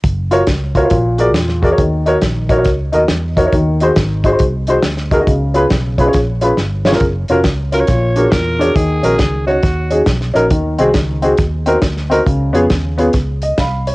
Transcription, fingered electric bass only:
X:1
M:4/4
L:1/8
Q:"Swing" 1/4=138
K:F#
V:1 name="Fingered electric bass" clef=bass
F,,,2 C,,2 A,,,2 =E,,2 | D,,2 A,,,2 C,, D,, =E,,2 | D,,2 G,,,2 ^B,,,2 =D,,2 | C,,2 B,,,2 A,,,2 =G,,,2 |
F,,, E,,, C,,2 A,,,2 =E,,2 | D,, A,,, C,,2 D,,2 B,,, A,,, | D,, ^B,,, C,,2 D,,2 =D,,2 | C,, E,, D,,2 C,,2 ^B,,,2 |]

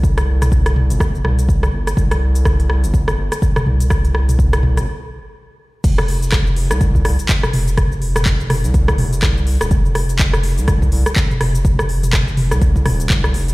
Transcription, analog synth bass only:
X:1
M:4/4
L:1/16
Q:"Swing 16ths" 1/4=124
K:Cm
V:1 name="Analog synth bass" clef=bass
C,,6- C,, G,,,3 C,,4 G,,,2 | C,,6- C,, G,,,3 G,,, z3 C,,2- | C,,6- C,, G,,, z8 | F,,,6- F,,, C,,3 C,, z3 F,,,2- |
F,,,6- F,,, C,,3 F,,,2 C,,3 E,,, | F,,,6- F,,, C,,3 C,, z3 F,,,2- | F,,,6- F,,, C,,3 E,,,2 C,,2 F,,,2 |]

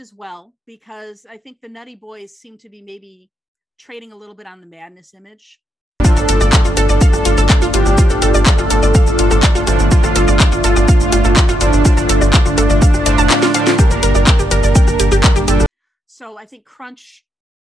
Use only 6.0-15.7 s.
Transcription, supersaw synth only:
X:1
M:4/4
L:1/8
Q:1/4=124
K:Dphr
V:1 name="Supersaw synth"
A3 A4 G- | G2 A6 | F3 F4 D- | D2 D6 |
B3 B4 A |]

